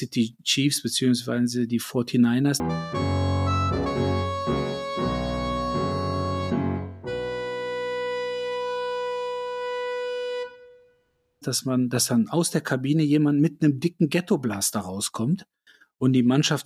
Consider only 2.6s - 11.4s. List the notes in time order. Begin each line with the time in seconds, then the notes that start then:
2.69 D5
2.92 F#1 F#2 C#3 F#3 B3 C#5
2.96 F#4
3.46 E5
3.70 C#2 C#3 F#3 B3 F#4 D5
3.85 C#5
3.96 F#1 F#2 C#3 F#3 A#3 F#4
4.46 C#2 C#3 F#3 A#3 F#4
4.96 B1 B2 D3 F#3 B3 F#4
5.73 F#1 F#2 D3 F#3 B3 F#4
6.51 F#1 F#2 C#3 F#3 A#3 E4
7.03 B1 B3 D4 F#4 B4